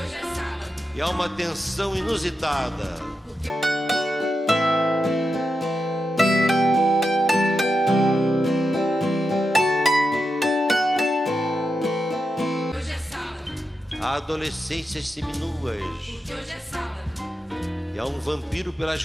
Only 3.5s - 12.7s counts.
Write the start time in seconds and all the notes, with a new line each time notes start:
Already playing: D3 A3 D4 F#4 A5
3.63 F#5
3.89 D3 A3 D4 F#4 F#5
4.20 A3 D4 F#4
4.47 A2 E3 A3 C4 E4 E5
5.04 E3 A3 C4 E4
5.33 A3 C4 E4
5.61 E3 A3 C4 E4
6.17 B2 E3 G3 B3 E4 E5
6.49 G5
6.74 E3 G3 B3 E4
7.02 G5
7.29 E3 G3 B3 A5
7.34 E4
7.59 G3 B3 E4 G5
7.87 C3 E3 G3 C4 E4
8.44 E3 G3 C4 E4
8.73 G3 C4 E4
9.01 E3 G3 C4 E4
9.29 G3 C4 E4
9.55 D3 A3 D4 F#4 A5
9.86 B5
10.12 D3 A3 D4 F#4
10.42 A3 D4 F#4 A5
10.69 D3 A3 D4 F#4 F#5
10.96 A3 D4 F#4 A5
11.25 A2 E3 A3 C4 E4
11.81 E3 A3 C4 E4
12.10 A3 C4 E4
12.37 E3 A3 C4 E4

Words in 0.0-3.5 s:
hoje é sábado. E há uma tensão inusitada, porque